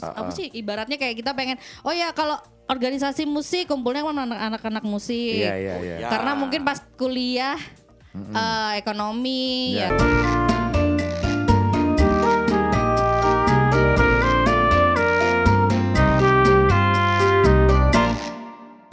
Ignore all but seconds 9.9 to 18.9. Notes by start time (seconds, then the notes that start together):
Already playing: A4
9.98 A#1 D3 A#3 D4 F4 A#4, high conga, long guiro, maracas
10.12 A#1
10.24 F4, high conga, claves
10.49 D3 A#3 D4 F4, high conga, short guiro, maracas
10.73 F2 A#3 D4 F4, high conga, short guiro, maracas
10.98 muted nylon-string guitar stroke, high conga, long guiro, claves, maracas
11.23 G#2 A#3 D4 F4, high conga
11.48 G2 D3 A#3 D4 F4 A#4, high conga, short guiro, maracas
11.73 F2 A#3 D4 D#4 F4, high conga, short guiro, maracas
11.97 D#2 D#3 G3 A#3 D#4 G4, high conga, long guiro, claves, maracas
12.10 D#2
12.22 A#4, high conga
12.48 D#3 G3 A#3 D#4 G4 G#4, high conga, short guiro, maracas
12.72 A#1 A#3 D#4 G4 D#5, high conga, short guiro, claves, maracas
12.97 muted nylon-string guitar stroke, high conga, long guiro, maracas
13.22 A#3 D#4 G4 A#4, high conga
13.47 C2 G3 A#3 D#4 G#4, high conga, short guiro, claves, maracas
13.51 G4
13.72 G3 A#3 D#4 G4 A#4 D5, high conga, short guiro, maracas
13.96 A#1 D3 A#3 C4 D4 F4 A#4, high conga, long guiro, maracas
14.09 A#1
14.21 C5, high conga, claves
14.46 D3 A#3 C4 F4 D5, high conga, short guiro, maracas
14.71 F2 A#3 C4 D4 F4, high conga, short guiro, maracas
14.96 A#4, muted nylon-string guitar stroke, high conga, long guiro, claves, maracas
15.20 C4 F4, high conga
15.25 A#3
15.45 G2 D3 A#3 C4 F4 A#4, high conga, short guiro, maracas
15.70 C4 F4, high conga, short guiro, maracas
15.74 A#3
15.95 C2 C3 D#3 G3 C4 D#4 G4, high conga, long guiro, claves, maracas
16.07 C2
16.19 G4, high conga
16.45 C3 D#3 G3 C4 G4, high conga, short guiro, maracas
16.69 G2 G3 C4 F4 G4 C5, high conga, short guiro, claves, maracas
16.94 muted nylon-string guitar stroke, high conga, long guiro, maracas
17.19 G3 C4 G4, high conga, maracas
17.43 C2 D#3 G3 C4 D#4 G4, high conga, short guiro, claves, maracas
17.68 D#3 G3 C4 G4 D5, high conga, short guiro, maracas
17.73 D4
17.93 A#1 F3 A#3 D4 F4 A#4, high conga, long guiro, claves, maracas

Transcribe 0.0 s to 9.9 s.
apa sih ibaratnya kayak kita pengen oh ya kalau organisasi musik kumpulnya sama anak- anak-anak musik iya iya iya Ya. karena mungkin pas kuliah eh, ekonomi Iya, ya